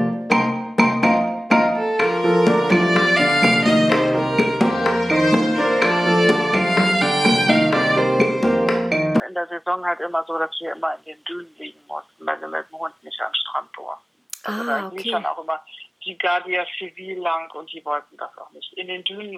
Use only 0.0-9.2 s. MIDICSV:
0, 0, Header, 1, 8, 480
1, 0, Start_track
1, 0, Key_signature, -2, "major"
1, 0, Tempo, 477707
1, 77, Time_signature, 4, 2, 24, 8
1, 9243, End_track
2, 0, Start_track
2, 0, Title_t, "Violin"
2, 0, Program_c, 0, 40
2, 1761, Note_on_c, 0, 69, 78
2, 2014, Note_on_c, 0, 70, 95
2, 2029, Note_off_c, 0, 69, 0
2, 2711, Note_on_c, 0, 74, 119
2, 2726, Note_off_c, 0, 70, 0
2, 3182, Note_on_c, 0, 77, 123
2, 3197, Note_off_c, 0, 74, 0
2, 3666, Note_off_c, 0, 77, 0
2, 3672, Note_on_c, 0, 75, 89
2, 3912, Note_on_c, 0, 72, 94
2, 3927, Note_off_c, 0, 75, 0
2, 4156, Note_off_c, 0, 72, 0
2, 4173, Note_on_c, 0, 70, 92
2, 4846, Note_off_c, 0, 70, 0
2, 5620, Note_on_c, 0, 72, 87
2, 5867, Note_on_c, 0, 74, 97
2, 5882, Note_off_c, 0, 72, 0
2, 6574, Note_on_c, 0, 77, 117
2, 6589, Note_off_c, 0, 74, 0
2, 7049, Note_on_c, 0, 79, 127
2, 7065, Note_off_c, 0, 77, 0
2, 7531, Note_on_c, 0, 77, 101
2, 7546, Note_off_c, 0, 79, 0
2, 7765, Note_off_c, 0, 77, 0
2, 7775, Note_on_c, 0, 74, 99
2, 8012, Note_on_c, 0, 72, 83
2, 8027, Note_off_c, 0, 74, 0
2, 8725, Note_off_c, 0, 72, 0
2, 9243, End_track
3, 0, Start_track
3, 0, Title_t, "Violin section"
3, 0, Program_c, 1, 48
3, 4647, Note_on_c, 1, 67, 91
3, 4867, Note_off_c, 1, 67, 0
3, 4892, Note_on_c, 1, 70, 106
3, 5126, Note_off_c, 1, 70, 0
3, 5127, Note_on_c, 1, 72, 122
3, 5570, Note_off_c, 1, 72, 0
3, 5601, Note_on_c, 1, 70, 100
3, 5840, Note_off_c, 1, 70, 0
3, 5845, Note_on_c, 1, 69, 97
3, 6802, Note_off_c, 1, 69, 0
3, 9243, End_track
4, 0, Start_track
4, 0, Title_t, "Grand piano"
4, 0, Program_c, 2, 0
4, 320, Note_on_c, 2, 79, 91
4, 320, Note_on_c, 2, 84, 98
4, 323, Note_on_c, 2, 82, 97
4, 472, Note_off_c, 2, 79, 0
4, 473, Note_off_c, 2, 84, 0
4, 474, Note_off_c, 2, 82, 0
4, 797, Note_on_c, 2, 82, 92
4, 799, Note_on_c, 2, 84, 100
4, 800, Note_on_c, 2, 79, 92
4, 951, Note_off_c, 2, 82, 0
4, 952, Note_off_c, 2, 84, 0
4, 953, Note_off_c, 2, 79, 0
4, 1038, Note_on_c, 2, 75, 89
4, 1039, Note_on_c, 2, 82, 97
4, 1042, Note_on_c, 2, 77, 96
4, 1192, Note_off_c, 2, 75, 0
4, 1192, Note_off_c, 2, 82, 0
4, 1194, Note_off_c, 2, 77, 0
4, 1524, Note_on_c, 2, 77, 105
4, 1526, Note_on_c, 2, 82, 104
4, 1527, Note_on_c, 2, 75, 96
4, 1676, Note_off_c, 2, 77, 0
4, 1677, Note_off_c, 2, 75, 0
4, 1677, Note_off_c, 2, 82, 0
4, 2247, Note_on_c, 2, 65, 72
4, 2248, Note_on_c, 2, 53, 74
4, 2253, Note_on_c, 2, 69, 77
4, 2441, Note_off_c, 2, 53, 0
4, 2441, Note_off_c, 2, 65, 0
4, 2444, Note_off_c, 2, 69, 0
4, 2484, Note_on_c, 2, 50, 75
4, 2487, Note_on_c, 2, 62, 86
4, 2492, Note_on_c, 2, 74, 83
4, 2679, Note_off_c, 2, 50, 0
4, 2681, Note_off_c, 2, 62, 0
4, 2684, Note_off_c, 2, 74, 0
4, 2725, Note_on_c, 2, 53, 71
4, 2730, Note_on_c, 2, 65, 79
4, 2733, Note_on_c, 2, 67, 69
4, 3116, Note_off_c, 2, 53, 0
4, 3119, Note_off_c, 2, 65, 0
4, 3121, Note_off_c, 2, 67, 0
4, 3208, Note_on_c, 2, 50, 81
4, 3210, Note_on_c, 2, 62, 82
4, 3213, Note_on_c, 2, 74, 95
4, 3598, Note_off_c, 2, 50, 0
4, 3599, Note_off_c, 2, 62, 0
4, 3601, Note_off_c, 2, 74, 0
4, 3691, Note_on_c, 2, 51, 90
4, 3692, Note_on_c, 2, 63, 83
4, 3693, Note_on_c, 2, 75, 88
4, 3883, Note_off_c, 2, 51, 0
4, 3883, Note_off_c, 2, 63, 0
4, 3884, Note_off_c, 2, 75, 0
4, 3927, Note_on_c, 2, 51, 75
4, 3928, Note_on_c, 2, 63, 79
4, 3933, Note_on_c, 2, 75, 79
4, 4121, Note_off_c, 2, 51, 0
4, 4121, Note_off_c, 2, 63, 0
4, 4124, Note_off_c, 2, 75, 0
4, 4162, Note_on_c, 2, 55, 74
4, 4164, Note_on_c, 2, 67, 79
4, 4168, Note_on_c, 2, 70, 77
4, 4554, Note_off_c, 2, 55, 0
4, 4556, Note_off_c, 2, 67, 0
4, 4558, Note_off_c, 2, 70, 0
4, 4645, Note_on_c, 2, 58, 85
4, 4648, Note_on_c, 2, 70, 82
4, 4649, Note_on_c, 2, 72, 85
4, 5036, Note_off_c, 2, 58, 0
4, 5038, Note_off_c, 2, 70, 0
4, 5039, Note_off_c, 2, 72, 0
4, 5126, Note_on_c, 2, 51, 86
4, 5132, Note_on_c, 2, 63, 86
4, 5136, Note_on_c, 2, 75, 96
4, 5517, Note_off_c, 2, 51, 0
4, 5520, Note_off_c, 2, 63, 0
4, 5523, Note_off_c, 2, 75, 0
4, 5606, Note_on_c, 2, 62, 89
4, 5613, Note_on_c, 2, 74, 97
4, 5997, Note_off_c, 2, 62, 0
4, 6001, Note_off_c, 2, 74, 0
4, 6085, Note_on_c, 2, 53, 80
4, 6092, Note_on_c, 2, 65, 77
4, 6095, Note_on_c, 2, 69, 83
4, 6280, Note_off_c, 2, 53, 0
4, 6284, Note_off_c, 2, 65, 0
4, 6285, Note_off_c, 2, 69, 0
4, 6329, Note_on_c, 2, 50, 74
4, 6334, Note_on_c, 2, 62, 77
4, 6337, Note_on_c, 2, 74, 72
4, 6522, Note_off_c, 2, 50, 0
4, 6525, Note_off_c, 2, 62, 0
4, 6527, Note_off_c, 2, 74, 0
4, 6566, Note_on_c, 2, 53, 74
4, 6569, Note_on_c, 2, 65, 79
4, 6570, Note_on_c, 2, 67, 73
4, 6957, Note_off_c, 2, 53, 0
4, 6959, Note_off_c, 2, 65, 0
4, 6960, Note_off_c, 2, 67, 0
4, 7045, Note_on_c, 2, 50, 91
4, 7046, Note_on_c, 2, 62, 88
4, 7050, Note_on_c, 2, 74, 85
4, 7436, Note_off_c, 2, 50, 0
4, 7437, Note_off_c, 2, 62, 0
4, 7439, Note_off_c, 2, 74, 0
4, 7524, Note_on_c, 2, 51, 88
4, 7526, Note_on_c, 2, 63, 88
4, 7529, Note_on_c, 2, 75, 91
4, 7719, Note_off_c, 2, 51, 0
4, 7720, Note_off_c, 2, 63, 0
4, 7722, Note_off_c, 2, 75, 0
4, 7760, Note_on_c, 2, 51, 84
4, 7767, Note_on_c, 2, 63, 79
4, 7768, Note_on_c, 2, 75, 69
4, 7957, Note_off_c, 2, 51, 0
4, 7960, Note_off_c, 2, 63, 0
4, 7961, Note_off_c, 2, 75, 0
4, 8001, Note_on_c, 2, 55, 76
4, 8004, Note_on_c, 2, 67, 75
4, 8005, Note_on_c, 2, 70, 78
4, 8394, Note_off_c, 2, 55, 0
4, 8396, Note_off_c, 2, 67, 0
4, 8396, Note_off_c, 2, 70, 0
4, 8478, Note_on_c, 2, 58, 84
4, 8480, Note_on_c, 2, 70, 81
4, 8486, Note_on_c, 2, 72, 79
4, 8872, Note_off_c, 2, 58, 0
4, 8873, Note_off_c, 2, 70, 0
4, 8877, Note_off_c, 2, 72, 0
4, 8955, Note_on_c, 2, 51, 85
4, 8959, Note_on_c, 2, 63, 77
4, 8960, Note_on_c, 2, 75, 82
4, 9243, Note_off_c, 2, 51, 0
4, 9243, Note_off_c, 2, 63, 0
4, 9243, Note_off_c, 2, 75, 0
4, 9243, End_track
5, 0, Start_track
5, 0, Title_t, "Steel-string acoustic guitar"
5, 0, Program_c, 3, 25
5, 300, Note_on_c, 3, 58, 100
5, 303, Note_on_c, 3, 63, 94
5, 307, Note_on_c, 3, 60, 96
5, 460, Note_off_c, 3, 63, 0
5, 461, Note_off_c, 3, 58, 0
5, 465, Note_off_c, 3, 60, 0
5, 786, Note_on_c, 3, 58, 112
5, 788, Note_on_c, 3, 60, 106
5, 794, Note_on_c, 3, 63, 104
5, 945, Note_off_c, 3, 60, 0
5, 946, Note_off_c, 3, 58, 0
5, 947, Note_off_c, 3, 63, 0
5, 1031, Note_on_c, 3, 60, 104
5, 1032, Note_on_c, 3, 63, 93
5, 1032, Note_on_c, 3, 65, 104
5, 1187, Note_off_c, 3, 65, 0
5, 1188, Note_off_c, 3, 60, 0
5, 1188, Note_off_c, 3, 63, 0
5, 1509, Note_on_c, 3, 60, 93
5, 1511, Note_on_c, 3, 63, 110
5, 1516, Note_on_c, 3, 65, 102
5, 1666, Note_off_c, 3, 63, 0
5, 1667, Note_off_c, 3, 65, 0
5, 1668, Note_off_c, 3, 60, 0
5, 2001, Note_on_c, 3, 53, 76
5, 2016, Note_on_c, 3, 62, 82
5, 2023, Note_on_c, 3, 65, 84
5, 2710, Note_off_c, 3, 65, 0
5, 2711, Note_off_c, 3, 53, 0
5, 2715, Note_off_c, 3, 62, 0
5, 2722, Note_on_c, 3, 65, 72
5, 2727, Note_on_c, 3, 62, 69
5, 2741, Note_on_c, 3, 57, 66
5, 2951, Note_off_c, 3, 65, 0
5, 2954, Note_off_c, 3, 62, 0
5, 2961, Note_off_c, 3, 57, 0
5, 3434, Note_on_c, 3, 53, 49
5, 3444, Note_on_c, 3, 58, 51
5, 3454, Note_on_c, 3, 62, 53
5, 3457, Note_on_c, 3, 67, 55
5, 3907, Note_off_c, 3, 53, 0
5, 3912, Note_off_c, 3, 58, 0
5, 3917, Note_off_c, 3, 62, 0
5, 3917, Note_on_c, 3, 48, 81
5, 3919, Note_off_c, 3, 67, 0
5, 3922, Note_on_c, 3, 51, 79
5, 3930, Note_on_c, 3, 58, 73
5, 3936, Note_on_c, 3, 60, 79
5, 3939, Note_on_c, 3, 67, 80
5, 4628, Note_off_c, 3, 67, 0
5, 4629, Note_off_c, 3, 48, 0
5, 4631, Note_off_c, 3, 51, 0
5, 4638, Note_off_c, 3, 60, 0
5, 4640, Note_on_c, 3, 67, 82
5, 4650, Note_off_c, 3, 58, 0
5, 4650, Note_on_c, 3, 60, 81
5, 4654, Note_on_c, 3, 58, 70
5, 4664, Note_on_c, 3, 51, 58
5, 4870, Note_off_c, 3, 67, 0
5, 4874, Note_off_c, 3, 51, 0
5, 4875, Note_off_c, 3, 58, 0
5, 4875, Note_off_c, 3, 60, 0
5, 5348, Note_on_c, 3, 51, 54
5, 5361, Note_on_c, 3, 58, 53
5, 5366, Note_on_c, 3, 60, 61
5, 5379, Note_on_c, 3, 65, 62
5, 5824, Note_off_c, 3, 51, 0
5, 5831, Note_off_c, 3, 58, 0
5, 5833, Note_off_c, 3, 60, 0
5, 5839, Note_on_c, 3, 53, 81
5, 5840, Note_off_c, 3, 65, 0
5, 5848, Note_on_c, 3, 57, 79
5, 5859, Note_on_c, 3, 62, 88
5, 5864, Note_on_c, 3, 65, 84
5, 6550, Note_off_c, 3, 53, 0
5, 6554, Note_off_c, 3, 57, 0
5, 6558, Note_off_c, 3, 65, 0
5, 6560, Note_off_c, 3, 62, 0
5, 6570, Note_on_c, 3, 65, 74
5, 6585, Note_on_c, 3, 62, 74
5, 6590, Note_on_c, 3, 57, 66
5, 6795, Note_off_c, 3, 65, 0
5, 6803, Note_off_c, 3, 62, 0
5, 6805, Note_off_c, 3, 57, 0
5, 7293, Note_on_c, 3, 53, 52
5, 7298, Note_on_c, 3, 58, 58
5, 7305, Note_on_c, 3, 62, 53
5, 7314, Note_on_c, 3, 67, 58
5, 7756, Note_off_c, 3, 53, 0
5, 7759, Note_off_c, 3, 58, 0
5, 7762, Note_off_c, 3, 62, 0
5, 7767, Note_off_c, 3, 67, 0
5, 7772, Note_on_c, 3, 48, 84
5, 7777, Note_on_c, 3, 51, 74
5, 7779, Note_on_c, 3, 58, 83
5, 7787, Note_on_c, 3, 60, 86
5, 7796, Note_on_c, 3, 67, 89
5, 8459, Note_off_c, 3, 67, 0
5, 8471, Note_on_c, 3, 67, 81
5, 8472, Note_off_c, 3, 60, 0
5, 8476, Note_off_c, 3, 48, 0
5, 8478, Note_off_c, 3, 51, 0
5, 8483, Note_off_c, 3, 58, 0
5, 8484, Note_on_c, 3, 60, 73
5, 8487, Note_on_c, 3, 58, 66
5, 8493, Note_on_c, 3, 51, 66
5, 8695, Note_off_c, 3, 51, 0
5, 8697, Note_off_c, 3, 58, 0
5, 8704, Note_off_c, 3, 60, 0
5, 8705, Note_off_c, 3, 67, 0
5, 9183, Note_on_c, 3, 51, 47
5, 9194, Note_on_c, 3, 58, 60
5, 9201, Note_on_c, 3, 60, 57
5, 9210, Note_on_c, 3, 65, 54
5, 9243, Note_off_c, 3, 51, 0
5, 9243, Note_off_c, 3, 58, 0
5, 9243, Note_off_c, 3, 60, 0
5, 9243, Note_off_c, 3, 65, 0
5, 9243, End_track
6, 0, Start_track
6, 0, Title_t, "Upright bass"
6, 0, Program_c, 4, 32
6, 309, Note_on_c, 4, 36, 98
6, 492, Note_off_c, 4, 36, 0
6, 795, Note_on_c, 4, 36, 103
6, 975, Note_off_c, 4, 36, 0
6, 1035, Note_on_c, 4, 41, 98
6, 1215, Note_off_c, 4, 41, 0
6, 1518, Note_on_c, 4, 41, 97
6, 1697, Note_off_c, 4, 41, 0
6, 2717, Note_on_c, 4, 31, 92
6, 3398, Note_off_c, 4, 31, 0
6, 3439, Note_on_c, 4, 36, 94
6, 4575, Note_off_c, 4, 36, 0
6, 4634, Note_on_c, 4, 41, 92
6, 5317, Note_off_c, 4, 41, 0
6, 5356, Note_on_c, 4, 34, 89
6, 6494, Note_off_c, 4, 34, 0
6, 6562, Note_on_c, 4, 31, 97
6, 7241, Note_off_c, 4, 31, 0
6, 7279, Note_on_c, 4, 36, 97
6, 8415, Note_off_c, 4, 36, 0
6, 8475, Note_on_c, 4, 41, 84
6, 9157, Note_off_c, 4, 41, 0
6, 9190, Note_on_c, 4, 34, 94
6, 9243, Note_off_c, 4, 34, 0
6, 9243, End_track
7, 0, Start_track
7, 0, Title_t, "Muted steel-string acoustic guitar strokes"
7, 2957, Note_on_c, 9, 29, 66
7, 3058, Note_off_c, 9, 29, 0
7, 4886, Note_on_c, 9, 29, 60
7, 4986, Note_off_c, 9, 29, 0
7, 6811, Note_on_c, 9, 29, 55
7, 6912, Note_off_c, 9, 29, 0
7, 8707, Note_on_c, 9, 29, 68
7, 8808, Note_off_c, 9, 29, 0
7, 9243, End_track
8, 0, Start_track
8, 0, Title_t, "Drums"
8, 311, Note_on_c, 9, 63, 81
8, 318, Note_on_c, 9, 61, 94
8, 318, Note_on_c, 9, 75, 102
8, 412, Note_off_c, 9, 63, 0
8, 418, Note_off_c, 9, 61, 0
8, 418, Note_off_c, 9, 75, 0
8, 786, Note_on_c, 9, 61, 85
8, 789, Note_on_c, 9, 63, 112
8, 799, Note_on_c, 9, 75, 99
8, 886, Note_off_c, 9, 61, 0
8, 890, Note_off_c, 9, 63, 0
8, 899, Note_off_c, 9, 75, 0
8, 1033, Note_on_c, 9, 63, 93
8, 1035, Note_on_c, 9, 61, 98
8, 1040, Note_on_c, 9, 75, 93
8, 1133, Note_off_c, 9, 63, 0
8, 1136, Note_off_c, 9, 61, 0
8, 1140, Note_off_c, 9, 75, 0
8, 1518, Note_on_c, 9, 61, 98
8, 1519, Note_on_c, 9, 63, 103
8, 1521, Note_on_c, 9, 75, 85
8, 1618, Note_off_c, 9, 61, 0
8, 1620, Note_off_c, 9, 63, 0
8, 1621, Note_off_c, 9, 75, 0
8, 2002, Note_on_c, 9, 63, 34
8, 2003, Note_on_c, 9, 75, 67
8, 2006, Note_on_c, 9, 60, 71
8, 2103, Note_off_c, 9, 63, 0
8, 2103, Note_off_c, 9, 75, 0
8, 2107, Note_off_c, 9, 60, 0
8, 2246, Note_on_c, 9, 63, 29
8, 2252, Note_on_c, 9, 60, 36
8, 2346, Note_off_c, 9, 63, 0
8, 2353, Note_off_c, 9, 60, 0
8, 2478, Note_on_c, 9, 63, 94
8, 2489, Note_on_c, 9, 60, 63
8, 2579, Note_off_c, 9, 63, 0
8, 2590, Note_off_c, 9, 60, 0
8, 2716, Note_on_c, 9, 63, 38
8, 2716, Note_on_c, 9, 64, 97
8, 2730, Note_on_c, 9, 60, 36
8, 2734, Note_on_c, 9, 75, 65
8, 2816, Note_off_c, 9, 63, 0
8, 2816, Note_off_c, 9, 64, 0
8, 2830, Note_off_c, 9, 60, 0
8, 2834, Note_off_c, 9, 75, 0
8, 2955, Note_on_c, 9, 63, 38
8, 2955, Note_on_c, 9, 64, 69
8, 2975, Note_on_c, 9, 60, 74
8, 3056, Note_off_c, 9, 63, 0
8, 3056, Note_off_c, 9, 64, 0
8, 3076, Note_off_c, 9, 60, 0
8, 3199, Note_on_c, 9, 63, 33
8, 3299, Note_off_c, 9, 63, 0
8, 3440, Note_on_c, 9, 63, 83
8, 3448, Note_on_c, 9, 75, 62
8, 3458, Note_on_c, 9, 60, 35
8, 3458, Note_on_c, 9, 61, 85
8, 3541, Note_off_c, 9, 63, 0
8, 3549, Note_off_c, 9, 75, 0
8, 3558, Note_off_c, 9, 60, 0
8, 3558, Note_off_c, 9, 61, 0
8, 3673, Note_on_c, 9, 63, 83
8, 3693, Note_on_c, 9, 60, 32
8, 3773, Note_off_c, 9, 63, 0
8, 3794, Note_off_c, 9, 60, 0
8, 3919, Note_on_c, 9, 63, 36
8, 3937, Note_on_c, 9, 60, 75
8, 4020, Note_off_c, 9, 63, 0
8, 4037, Note_off_c, 9, 60, 0
8, 4162, Note_on_c, 9, 63, 29
8, 4172, Note_on_c, 9, 60, 37
8, 4262, Note_off_c, 9, 63, 0
8, 4272, Note_off_c, 9, 60, 0
8, 4403, Note_on_c, 9, 63, 65
8, 4407, Note_on_c, 9, 75, 67
8, 4417, Note_on_c, 9, 60, 64
8, 4504, Note_off_c, 9, 63, 0
8, 4507, Note_off_c, 9, 75, 0
8, 4517, Note_off_c, 9, 60, 0
8, 4630, Note_on_c, 9, 63, 108
8, 4654, Note_on_c, 9, 60, 35
8, 4730, Note_off_c, 9, 63, 0
8, 4754, Note_off_c, 9, 60, 0
8, 4877, Note_on_c, 9, 63, 34
8, 4883, Note_on_c, 9, 60, 70
8, 4978, Note_off_c, 9, 63, 0
8, 4983, Note_off_c, 9, 60, 0
8, 5115, Note_on_c, 9, 63, 38
8, 5123, Note_on_c, 9, 75, 66
8, 5215, Note_off_c, 9, 63, 0
8, 5224, Note_off_c, 9, 75, 0
8, 5348, Note_on_c, 9, 63, 80
8, 5365, Note_on_c, 9, 60, 33
8, 5365, Note_on_c, 9, 61, 87
8, 5448, Note_off_c, 9, 63, 0
8, 5465, Note_off_c, 9, 60, 0
8, 5465, Note_off_c, 9, 61, 0
8, 5617, Note_on_c, 9, 60, 34
8, 5718, Note_off_c, 9, 60, 0
8, 5833, Note_on_c, 9, 63, 33
8, 5845, Note_on_c, 9, 75, 75
8, 5849, Note_on_c, 9, 60, 72
8, 5933, Note_off_c, 9, 63, 0
8, 5945, Note_off_c, 9, 75, 0
8, 5950, Note_off_c, 9, 60, 0
8, 6079, Note_on_c, 9, 63, 31
8, 6090, Note_on_c, 9, 60, 38
8, 6180, Note_off_c, 9, 63, 0
8, 6191, Note_off_c, 9, 60, 0
8, 6319, Note_on_c, 9, 63, 95
8, 6329, Note_on_c, 9, 60, 70
8, 6420, Note_off_c, 9, 63, 0
8, 6429, Note_off_c, 9, 60, 0
8, 6565, Note_on_c, 9, 63, 34
8, 6565, Note_on_c, 9, 64, 94
8, 6569, Note_on_c, 9, 75, 74
8, 6570, Note_on_c, 9, 60, 34
8, 6666, Note_off_c, 9, 63, 0
8, 6666, Note_off_c, 9, 64, 0
8, 6669, Note_off_c, 9, 75, 0
8, 6670, Note_off_c, 9, 60, 0
8, 6804, Note_on_c, 9, 60, 70
8, 6807, Note_on_c, 9, 63, 35
8, 6807, Note_on_c, 9, 64, 74
8, 6904, Note_off_c, 9, 60, 0
8, 6908, Note_off_c, 9, 63, 0
8, 6908, Note_off_c, 9, 64, 0
8, 7044, Note_on_c, 9, 63, 36
8, 7144, Note_off_c, 9, 63, 0
8, 7284, Note_on_c, 9, 60, 35
8, 7284, Note_on_c, 9, 61, 85
8, 7286, Note_on_c, 9, 75, 56
8, 7288, Note_on_c, 9, 63, 76
8, 7384, Note_off_c, 9, 60, 0
8, 7384, Note_off_c, 9, 61, 0
8, 7387, Note_off_c, 9, 75, 0
8, 7389, Note_off_c, 9, 63, 0
8, 7519, Note_on_c, 9, 63, 86
8, 7527, Note_on_c, 9, 60, 33
8, 7620, Note_off_c, 9, 63, 0
8, 7627, Note_off_c, 9, 60, 0
8, 7761, Note_on_c, 9, 63, 36
8, 7763, Note_on_c, 9, 60, 73
8, 7862, Note_off_c, 9, 63, 0
8, 7863, Note_off_c, 9, 60, 0
8, 7993, Note_on_c, 9, 63, 26
8, 8010, Note_on_c, 9, 60, 34
8, 8093, Note_off_c, 9, 63, 0
8, 8111, Note_off_c, 9, 60, 0
8, 8234, Note_on_c, 9, 63, 62
8, 8240, Note_on_c, 9, 75, 66
8, 8253, Note_on_c, 9, 60, 66
8, 8335, Note_off_c, 9, 63, 0
8, 8341, Note_off_c, 9, 75, 0
8, 8353, Note_off_c, 9, 60, 0
8, 8467, Note_on_c, 9, 63, 94
8, 8492, Note_on_c, 9, 60, 33
8, 8568, Note_off_c, 9, 63, 0
8, 8592, Note_off_c, 9, 60, 0
8, 8712, Note_on_c, 9, 63, 37
8, 8728, Note_on_c, 9, 60, 66
8, 8813, Note_off_c, 9, 63, 0
8, 8828, Note_off_c, 9, 60, 0
8, 8958, Note_on_c, 9, 63, 37
8, 8960, Note_on_c, 9, 75, 67
8, 9059, Note_off_c, 9, 63, 0
8, 9061, Note_off_c, 9, 75, 0
8, 9198, Note_on_c, 9, 63, 84
8, 9201, Note_on_c, 9, 60, 33
8, 9201, Note_on_c, 9, 61, 78
8, 9243, Note_off_c, 9, 60, 0
8, 9243, Note_off_c, 9, 61, 0
8, 9243, Note_off_c, 9, 63, 0
8, 9243, End_track
0, 0, End_of_file